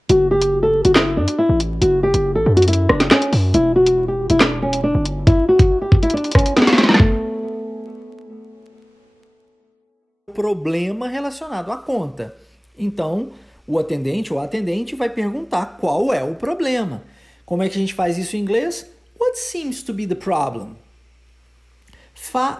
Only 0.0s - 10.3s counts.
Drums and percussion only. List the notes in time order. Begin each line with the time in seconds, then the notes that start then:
0.09 closed hi-hat
0.41 closed hi-hat
0.85 closed hi-hat
0.95 snare, clap, closed hi-hat
1.28 closed hi-hat
1.60 closed hi-hat
1.82 closed hi-hat
2.14 closed hi-hat
2.57 closed hi-hat
2.63 closed hi-hat
2.68 closed hi-hat
2.73 closed hi-hat
2.90 cross-stick
3.00 snare, closed hi-hat
3.11 snare, clap, closed hi-hat
3.22 closed hi-hat
3.33 open hi-hat
3.54 closed hi-hat
3.87 closed hi-hat
4.30 closed hi-hat
4.41 snare, clap, closed hi-hat
4.73 closed hi-hat
5.05 closed hi-hat
5.27 kick, closed hi-hat
5.59 kick, closed hi-hat
5.92 kick
6.03 closed hi-hat
6.10 closed hi-hat
6.17 closed hi-hat
6.24 closed hi-hat
6.31 kick, cross-stick, closed hi-hat
6.38 closed hi-hat
6.46 closed hi-hat
6.56 snare, closed hi-hat
6.62 snare
6.67 snare, closed hi-hat
6.73 snare
6.78 snare, closed hi-hat
6.83 snare
6.89 snare
6.94 snare
7.00 kick